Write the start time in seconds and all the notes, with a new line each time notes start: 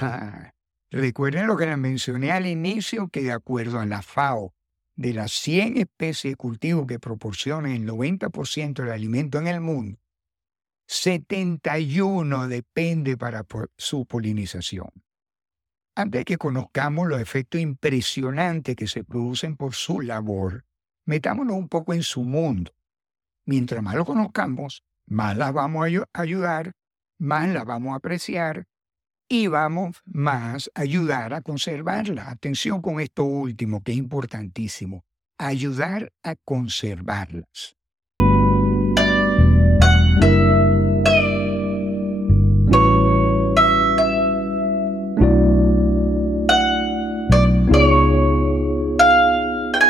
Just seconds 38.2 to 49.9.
Already playing: G1 G3 A3 B3 D4 F#4 B4
38.97 D5
39.38 E1
39.79 E1 F#5
40.16 G3 A#3 D4
40.21 F#1 E4 A#4 E5
41.06 D5
42.29 G1
42.68 A1 G3 C#4 E4
42.72 F#4 B4 C#5
43.57 E5
43.98 E5
45.17 B1 A3 D4 E4
45.22 F#4 D5
46.49 F#5
47.30 B1 D5
47.67 C#2 B3 D#4 F4
47.72 G#4 C#5 D5
47.85 C#5
48.99 F5
49.74 G5
49.81 G#5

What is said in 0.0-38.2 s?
Recuerden lo que les mencioné al inicio, que de acuerdo a la FAO, de las 100 especies de cultivo que proporcionan el 90% del alimento en el mundo, 71 depende para su polinización. Antes de que conozcamos los efectos impresionantes que se producen por su labor, metámonos un poco en su mundo. Mientras más lo conozcamos, más la vamos a ayudar, más la vamos a apreciar y vamos más a ayudar a conservarla. Atención con esto último, que es importantísimo. Ayudar a conservarlas.